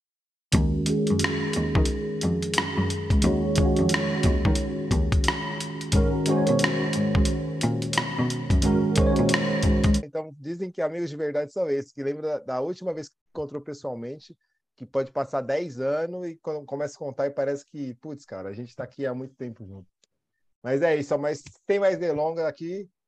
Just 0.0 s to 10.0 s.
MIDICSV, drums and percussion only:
0, 0, Header, 1, 2, 480
1, 0, Start_track
1, 0, Key_signature, -6, "minor"
1, 0, Tempo, 674157
1, 381, Time_signature, 4, 2, 24, 8
1, 7141, End_track
2, 0, Start_track
2, 0, Title_t, "Drums"
2, 373, Note_on_c, 9, 42, 72
2, 381, Note_on_c, 9, 36, 80
2, 444, Note_off_c, 9, 42, 0
2, 452, Note_off_c, 9, 36, 0
2, 613, Note_on_c, 9, 42, 57
2, 684, Note_off_c, 9, 42, 0
2, 761, Note_on_c, 9, 42, 28
2, 832, Note_off_c, 9, 42, 0
2, 850, Note_on_c, 9, 42, 70
2, 885, Note_on_c, 9, 37, 90
2, 921, Note_off_c, 9, 42, 0
2, 957, Note_off_c, 9, 37, 0
2, 1092, Note_on_c, 9, 42, 53
2, 1163, Note_off_c, 9, 42, 0
2, 1248, Note_on_c, 9, 36, 76
2, 1319, Note_off_c, 9, 36, 0
2, 1320, Note_on_c, 9, 42, 62
2, 1391, Note_off_c, 9, 42, 0
2, 1576, Note_on_c, 9, 42, 49
2, 1647, Note_off_c, 9, 42, 0
2, 1726, Note_on_c, 9, 42, 29
2, 1798, Note_off_c, 9, 42, 0
2, 1806, Note_on_c, 9, 42, 73
2, 1837, Note_on_c, 9, 37, 82
2, 1877, Note_off_c, 9, 42, 0
2, 1909, Note_off_c, 9, 37, 0
2, 2066, Note_on_c, 9, 42, 47
2, 2137, Note_off_c, 9, 42, 0
2, 2209, Note_on_c, 9, 36, 81
2, 2213, Note_on_c, 9, 42, 28
2, 2281, Note_off_c, 9, 36, 0
2, 2284, Note_off_c, 9, 42, 0
2, 2292, Note_on_c, 9, 42, 79
2, 2364, Note_off_c, 9, 42, 0
2, 2531, Note_on_c, 9, 42, 61
2, 2549, Note_on_c, 9, 36, 68
2, 2602, Note_off_c, 9, 42, 0
2, 2620, Note_off_c, 9, 36, 0
2, 2680, Note_on_c, 9, 42, 28
2, 2752, Note_off_c, 9, 42, 0
2, 2771, Note_on_c, 9, 42, 73
2, 2807, Note_on_c, 9, 37, 97
2, 2843, Note_off_c, 9, 42, 0
2, 2878, Note_off_c, 9, 37, 0
2, 3014, Note_on_c, 9, 42, 58
2, 3020, Note_on_c, 9, 36, 82
2, 3085, Note_off_c, 9, 42, 0
2, 3091, Note_off_c, 9, 36, 0
2, 3169, Note_on_c, 9, 36, 74
2, 3240, Note_off_c, 9, 36, 0
2, 3242, Note_on_c, 9, 42, 64
2, 3314, Note_off_c, 9, 42, 0
2, 3495, Note_on_c, 9, 36, 74
2, 3499, Note_on_c, 9, 42, 52
2, 3567, Note_off_c, 9, 36, 0
2, 3570, Note_off_c, 9, 42, 0
2, 3647, Note_on_c, 9, 36, 78
2, 3648, Note_on_c, 9, 42, 30
2, 3718, Note_off_c, 9, 36, 0
2, 3720, Note_off_c, 9, 42, 0
2, 3730, Note_on_c, 9, 42, 68
2, 3762, Note_on_c, 9, 37, 78
2, 3801, Note_off_c, 9, 42, 0
2, 3833, Note_off_c, 9, 37, 0
2, 3991, Note_on_c, 9, 42, 50
2, 4062, Note_off_c, 9, 42, 0
2, 4137, Note_on_c, 9, 42, 28
2, 4208, Note_off_c, 9, 42, 0
2, 4215, Note_on_c, 9, 42, 74
2, 4223, Note_on_c, 9, 36, 77
2, 4287, Note_off_c, 9, 42, 0
2, 4294, Note_off_c, 9, 36, 0
2, 4455, Note_on_c, 9, 42, 59
2, 4527, Note_off_c, 9, 42, 0
2, 4605, Note_on_c, 9, 42, 29
2, 4676, Note_off_c, 9, 42, 0
2, 4693, Note_on_c, 9, 42, 67
2, 4728, Note_on_c, 9, 37, 86
2, 4764, Note_off_c, 9, 42, 0
2, 4799, Note_off_c, 9, 37, 0
2, 4935, Note_on_c, 9, 42, 52
2, 5006, Note_off_c, 9, 42, 0
2, 5091, Note_on_c, 9, 36, 77
2, 5162, Note_off_c, 9, 36, 0
2, 5164, Note_on_c, 9, 42, 68
2, 5235, Note_off_c, 9, 42, 0
2, 5420, Note_on_c, 9, 42, 54
2, 5491, Note_off_c, 9, 42, 0
2, 5568, Note_on_c, 9, 42, 30
2, 5639, Note_off_c, 9, 42, 0
2, 5647, Note_on_c, 9, 42, 80
2, 5679, Note_on_c, 9, 37, 79
2, 5719, Note_off_c, 9, 42, 0
2, 5750, Note_off_c, 9, 37, 0
2, 5911, Note_on_c, 9, 42, 47
2, 5982, Note_off_c, 9, 42, 0
2, 6053, Note_on_c, 9, 36, 83
2, 6057, Note_on_c, 9, 42, 27
2, 6124, Note_off_c, 9, 36, 0
2, 6128, Note_off_c, 9, 42, 0
2, 6138, Note_on_c, 9, 42, 72
2, 6209, Note_off_c, 9, 42, 0
2, 6377, Note_on_c, 9, 42, 62
2, 6391, Note_on_c, 9, 36, 75
2, 6448, Note_off_c, 9, 42, 0
2, 6463, Note_off_c, 9, 36, 0
2, 6523, Note_on_c, 9, 42, 30
2, 6594, Note_off_c, 9, 42, 0
2, 6614, Note_on_c, 9, 42, 71
2, 6650, Note_on_c, 9, 37, 101
2, 6686, Note_off_c, 9, 42, 0
2, 6721, Note_off_c, 9, 37, 0
2, 6853, Note_on_c, 9, 42, 56
2, 6860, Note_on_c, 9, 36, 77
2, 6924, Note_off_c, 9, 42, 0
2, 6931, Note_off_c, 9, 36, 0
2, 7003, Note_on_c, 9, 42, 32
2, 7009, Note_on_c, 9, 36, 79
2, 7074, Note_off_c, 9, 42, 0
2, 7079, Note_on_c, 9, 42, 61
2, 7080, Note_off_c, 9, 36, 0
2, 7141, Note_off_c, 9, 42, 0
2, 7141, End_track
0, 0, End_of_file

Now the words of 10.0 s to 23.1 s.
Então, dizem que amigos de verdade são esses, que lembra da, última vez que encontrou pessoalmente, que pode passar 10 anos e quando começa a contar e parece que, putz, cara, a gente está aqui há muito tempo junto. Mas é isso, mas tem mais delongas aqui,